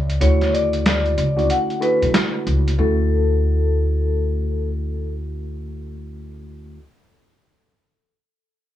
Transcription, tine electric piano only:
0.20 C#3 D3 A3 E4 F#4
1.36 D3 A3 C#4 E4 F#4
1.80 D3 A3 C#4 E4 F#4
2.78 A3 C#4 E4 F#4

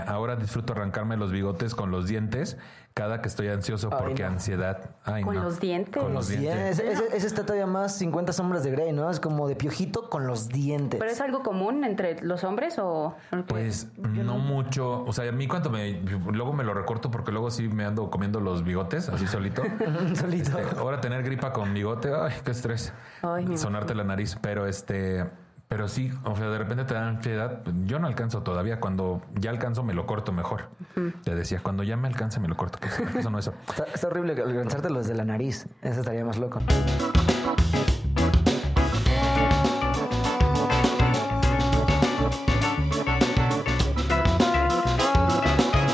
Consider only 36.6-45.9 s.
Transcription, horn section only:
40.25 F#3 D4 A4
40.69 F#3 D4 A4
40.99 F#3 D4 A4
42.62 F#3 D4 A4
43.07 F#3 D4 A4
43.36 F#3 D4 A4
44.98 F3 E4 G#4
45.44 F3 E4 G#4
45.75 F3 E4 G#4

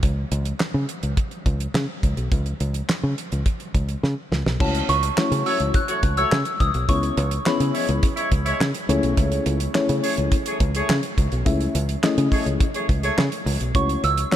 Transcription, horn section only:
5.46 A3 F#4 C#5
5.88 A3 F#4 C#5
6.17 A3 F#4 C#5
7.74 G#3 E4 C#5
8.17 G#3 E4 C#5
8.45 G#3 E4 C#5
10.04 A3 G#4 C#5
10.46 A3 G#4 C#5
10.75 A3 G#4 C#5
12.32 A3 G#4 C#5
12.74 A3 G#4 C#5
13.03 A3 G#4 C#5

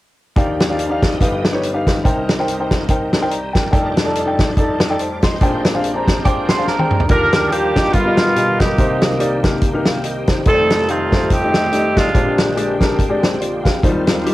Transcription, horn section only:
7.10 D4 G4 A#4
7.50 A#3 D4 G4
7.92 A#3 B3 F4
8.59 A#3 D#4 G4
10.47 C4 D#4 A4
10.89 A3 C4 F4
11.31 C4 D#4 G4
11.97 G#3 D4 F4

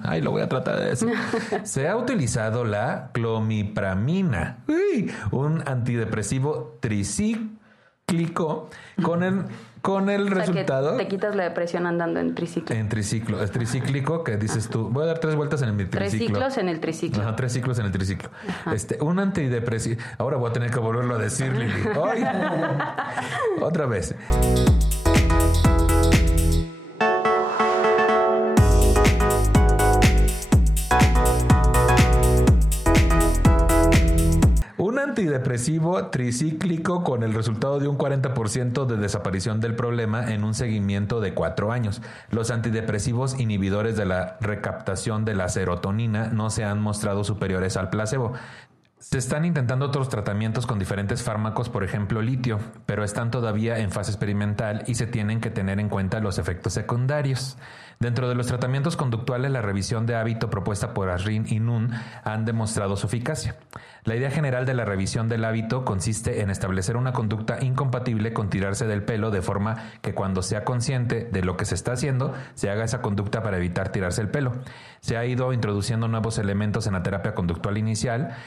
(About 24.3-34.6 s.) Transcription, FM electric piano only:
Already playing: B3 F#4 A4 B4 D#5
25.05 E3 E4 G#4 B4 D#5
25.30 E3 E4 G#4 B4 D#5
25.64 E3 E4 G#4 B4 E5
25.89 E3 E4 G#4 B4 E5
27.01 A3 F#4 A4 C#5 A5
27.25 A3 F#4 A4 C#5 E5
27.60 A3 F#4 A4 C#5 E5
27.84 A3 F#4 A4 C#5 E5
27.98 A3 F#4 A4 C#5 A5
28.08 A3 F#4 A4 C#5 E5
28.57 G#3 F#4 G#4 B4 D#5
28.96 G#3 F#4 G#4 B4 D#5
29.20 G#3 F#4 G#4 B4 D#5
29.55 G#3 F#4 G#4 B4 F#5
29.79 G#3 F#4 G#4 B4 F#5
30.91 B3 F#4 A4 B4 G#5
31.15 B3 F#4 A4 B4 D#5
31.50 B3 F#4 A4 B4 D#5
31.74 B3 F#4 A4 B4 D#5
31.88 B3 F#4 A4 B4 G#5
31.99 B3 F#4 A4 B4 D#5
32.86 E3 E4 G#4 B4 D#5
33.10 E3 E4 G#4 B4 D#5
33.45 E3 E4 G#4 B4 E5
33.69 E3 E4 G#4 B4 E5

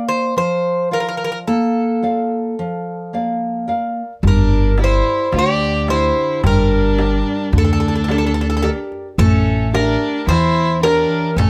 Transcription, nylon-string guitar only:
Already playing: A#3 A#4 D5 F5
0.37 F3
0.91 F4 D5 F5
1.47 A#3
2.03 F4 D5 F5
2.59 F3
3.13 A#3 D5 F5
3.68 A#4 D5 F5
4.23 G3
4.78 G4 A#4 D5
5.34 D3
5.88 G4 A#4 D5
6.44 G3
6.98 G4 A#4 D5
7.54 D3
8.09 G4 A#4 D5
8.63 G4 A#4 D5
9.19 A3
9.73 E4 G4 E5
10.30 E3
10.83 E4 G4 C#5
11.38 A3

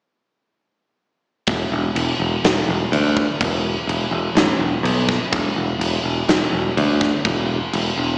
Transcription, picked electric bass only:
1.48 E1
1.72 E1
1.95 E1
2.20 E1
2.44 E1
2.69 E1
2.92 D2
3.41 E1
3.87 E1
4.11 E1
4.35 A1
4.59 E1
4.83 B1
5.32 E1
5.56 E1
5.79 E1
6.04 E1
6.28 E1
6.53 E1
6.77 D2
7.25 E1
7.73 E1
7.98 E1

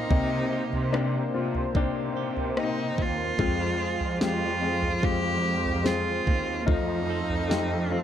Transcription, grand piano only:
Already playing: A#3 C4 D4 F4
0.10 C3 A#3 C4 D#4
0.92 A#3 C4 D4
1.33 A#3 C4 F4
1.75 A#3 C4 D4
2.56 A#3 C4 D#4
3.39 G#3 C4 F4
4.20 G#3 C4 G4
4.61 G#3 C4 G#4
5.02 G#3 C4 F4
5.83 G#3 C4 G#4
6.65 A3 D#4 F4
7.48 A3 D#4 G4
7.90 A3 D#4 F4

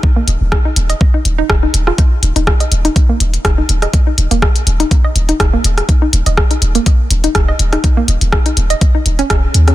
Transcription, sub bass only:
0.28 D#1
0.41 D#1
0.76 D#1
1.25 D#1
1.50 D#1
1.74 D#1
2.23 D#1
2.36 D#1
2.72 D#1
3.20 D#1
3.45 D#1
3.69 D#1
4.18 D#1
4.31 D#1
4.67 D#1
5.16 D#1
5.40 D#1
5.64 D#1
6.13 D#1
6.26 D#1
6.62 D#1
7.11 D#1
7.35 D#1
7.59 D#1
8.08 D#1
8.21 D#1
8.57 D#1
9.06 D#1
9.30 D#1
9.55 D#2

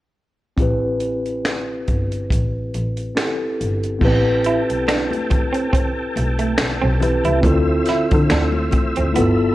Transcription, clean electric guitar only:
4.46 E4
4.88 D4
5.30 muted clean electric guitar stroke
5.53 C4
5.73 C4
6.17 muted clean electric guitar stroke
6.39 A3
6.82 C4
7.03 muted clean electric guitar stroke
7.25 E4
7.89 E4
8.32 D4
8.73 muted clean electric guitar stroke
8.97 C4
9.16 B3

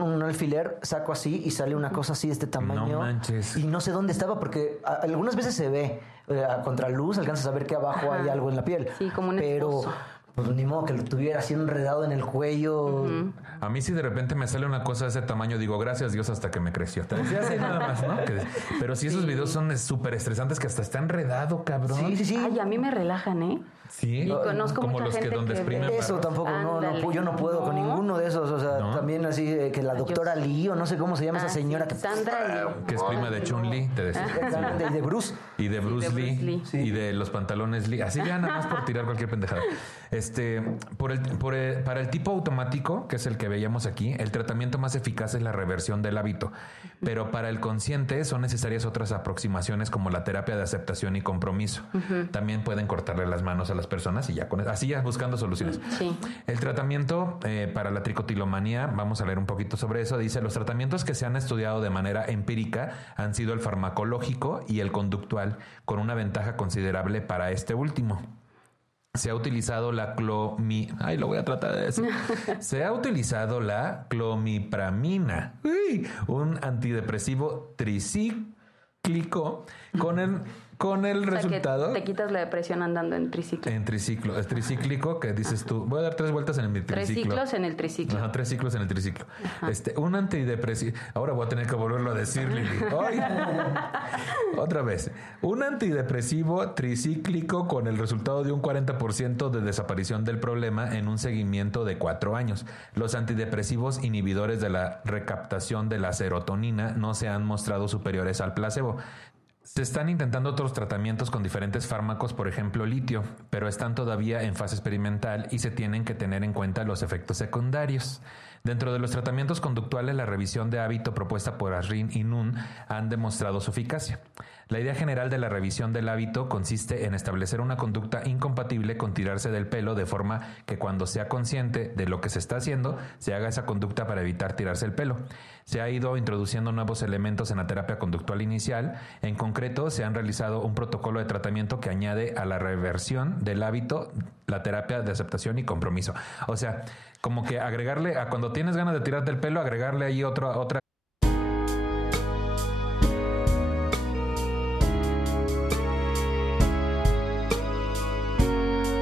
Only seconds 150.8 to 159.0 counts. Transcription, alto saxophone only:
151.26 G#4
152.15 B4
153.04 C#5
153.93 B4
154.15 A#4
154.82 G#4
155.71 A#4
156.61 G#4
157.51 B4
158.40 A#4

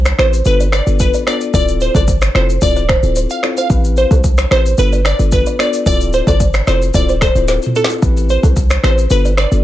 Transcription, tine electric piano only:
0.18 C4 E4 G4 B4
0.45 B3 D4 F4 A4
0.86 B3 D4 F4 A4
1.26 B3 D4 F4 A4
1.53 C4 E4 F4 A4
2.35 C4 E4 F4 A4
2.62 C4 E4 F4 A4
3.03 C4 E4 F4 A4
3.43 C4 E4 F4 A4
3.70 C4 E4 G4 B4
4.51 C4 E4 G4 B4
4.78 B3 D4 F4 A4
5.19 B3 D4 F4 A4
5.59 B3 D4 F4 A4
5.86 C4 E4 F4 A4
6.67 C4 E4 F4 A4
6.94 C4 E4 F4 A4
7.35 C4 E4 F4 A4
7.75 C4 E4 F4 A4
8.02 C4 E4 G4 B4
8.83 C4 E4 G4 B4
9.10 B3 D4 F4 A4
9.51 B3 D4 F4 A4

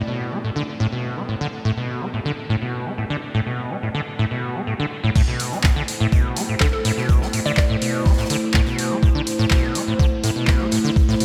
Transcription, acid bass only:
0.07 B2
0.32 A3
0.44 A2
0.56 D3
0.80 A2
0.92 B2
1.17 A3
1.28 A2
1.41 D3
1.65 A2
1.77 B2
2.01 A3
2.13 A2
2.25 D3
2.49 A2
2.62 B2
2.86 A3
2.98 A2
3.10 D3
3.34 A2
3.46 B2
3.70 A3
3.83 A2
3.95 D3
4.19 A2
4.31 B2
4.55 A3
4.67 A2
4.79 D3
5.04 A2
5.16 A2
5.28 B2
5.52 A3
5.64 A2
5.76 D3
6.00 A2
6.12 B2
6.37 A3
6.49 A2
6.61 D3
6.85 A2
6.97 B2
7.21 A3
7.33 A2
7.46 D3
7.70 A2
7.82 B2
8.06 A3
8.18 A2
8.30 D3
8.54 A2
8.67 B2
8.91 A3
9.03 A2
9.15 D3
9.39 A2
9.51 B2
9.75 A3
9.87 A2
9.99 D3
10.24 A2
10.36 B2
10.60 A3
10.72 A2
10.84 D3
11.08 A2
11.20 B2

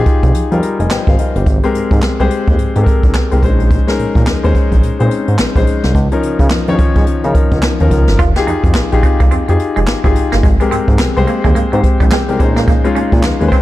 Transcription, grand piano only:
Already playing: D#4 F4 G4 G#4
0.51 G3 D#4 F4 A#4
0.63 F5 A#5
0.80 D#5 G#5
0.91 C5 G5
1.08 C5 F5
1.19 A#4 D#5
1.36 G4 C5
1.64 G#3 C4 G4 A#4
2.20 G#3 C4 G4 C5
2.76 G#3 C4 G4 A4
2.83 A#4
3.32 G#3 C4 G4 A#4
3.43 G#3 C#4 D#4 C5
3.87 G#3 C#4 D#4 A#4
4.43 G#3 C#4 D#4 C5
4.99 G#3 C4 D#4 C5
5.06 C#4
5.56 G#3 C#4 D#4 C5
6.12 F3 C#4 D#4 A#4
6.68 D#3 C#4 D#4 C#5
6.74 F3
7.24 F3 C#4 D#4 A#4
7.80 D#3 C#4 D#4 A#4
7.87 F3
8.36 D#4 F4 G4 G#4
8.92 D#4 F4 G4 G#4
9.48 D#4 F4 G4 G#4
10.04 D#4 F4 G4 G#4
10.60 G#3 C4 G4 A#4
11.17 G#3 C4 G4 C5
11.73 G#3 C4 G4 C5
12.12 G5
12.28 G#3 C4 G4 A#4
12.39 G#3 C#4 D#4 C5 A#5
12.84 G#3 C#4 D#4 F4
13.41 G#3 C#4 D#4 B4
13.48 C5

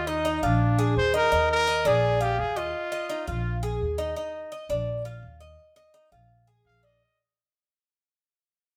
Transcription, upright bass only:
Already playing: D#2
0.42 A#1
0.96 D#2
1.32 D#2
1.85 A#1
2.38 D#2
3.28 A#1
3.81 D#2
4.69 A#1
5.23 D#2
6.12 A#1
6.65 A#1

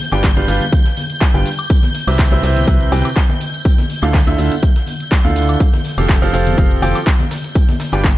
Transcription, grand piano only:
0.12 G3 D4 F4 G4 B4 G5
0.37 G3 D4 F4 G4 B4 F5
0.48 G3 D4 F4 G4 B4 F5
1.34 G3 D4 F4 G4 B4 G5
2.08 C3 C4 E4 G4 B4 E5
2.32 C3 C4 E4 G4 B4 E5
2.43 C3 C4 E4 G4 B4 E5
2.68 C3 C4 E4 G4 B4 E5
2.92 C3 C4 E4 G4 B4 G5
4.03 D3 D4 E4 F4 A4 F5
4.27 D3 D4 E4 F4 A4 E5
4.38 D3 D4 E4 F4 A4 E5
5.25 D3 D4 E4 F4 A4 F5
5.98 F3 C4 F4 G4 A4 F5
6.22 F3 C4 F4 G4 A4 F5
6.33 F3 C4 F4 G4 A4 F5
6.58 F3 C4 F4 G4 A4 F5
6.82 F3 C4 F4 G4 A4 G5
7.93 G3 D4 F4 G4 B4 G5

